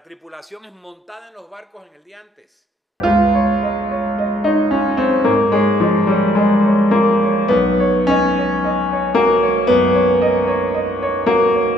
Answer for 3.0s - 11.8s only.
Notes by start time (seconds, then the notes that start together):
3.03 C#2 F4
3.35 C#5
3.63 D#5
3.91 C#5
4.19 D#5
4.44 D#4 C#5
4.71 C#4 F4
4.97 C4 C#5
5.24 G#2 A#3
5.52 G#3 C#5
5.80 F3 D#5
6.07 G3 C#5
6.35 G#3 D#5
6.65 C#5
6.91 A#3 F4
7.23 C#5
7.48 B1 B3
7.80 C#5
8.07 C#4 D#5
8.38 C#5
8.64 D#5
8.92 C#5
9.14 A#3 F#4
9.43 C#5
9.67 F#2 B3
9.95 C#5
10.22 D#5
10.47 C#5
10.74 D#5
11.02 C#5
11.26 A#3 F#4
11.55 C#5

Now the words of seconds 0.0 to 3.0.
tripulación es montada en los barcos en el día antes.